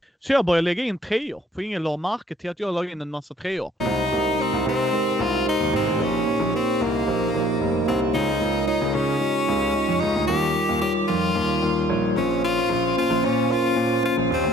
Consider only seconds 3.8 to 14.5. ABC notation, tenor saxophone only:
X:1
M:4/4
L:1/8
Q:1/4=112
K:Bbdor
V:1 name="Tenor saxophone"
E2 C C2 F E C | D2 C B,4 C | E2 E D4 E | G2 G F3 z D |
F2 F D F2 F C |]